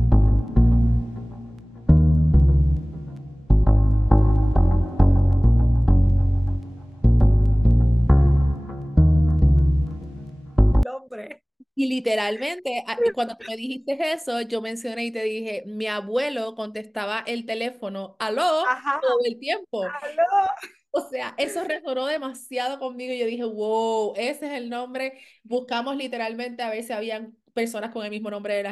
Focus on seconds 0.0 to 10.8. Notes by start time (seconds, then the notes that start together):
0.12 G#1
0.56 A#1
1.89 D#2
2.34 C#2
3.50 G#1
3.66 G#1
4.11 G#1
4.55 F1
4.99 F#1
5.44 A#1
5.88 F#1
7.04 A#1
7.21 G#1
7.65 A#1
8.09 C#2
8.97 D#2
9.42 C#2
10.58 G#1
10.74 G#1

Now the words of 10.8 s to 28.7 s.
nombre. Y literalmente, cuando me dijiste eso, yo mencioné y te dije, mi abuelo contestaba el teléfono, aló, todo el tiempo. Aló. O sea, eso resonó demasiado conmigo y yo dije, wow, ese es el nombre. Buscamos literalmente a ver si habían personas con el mismo nombre de la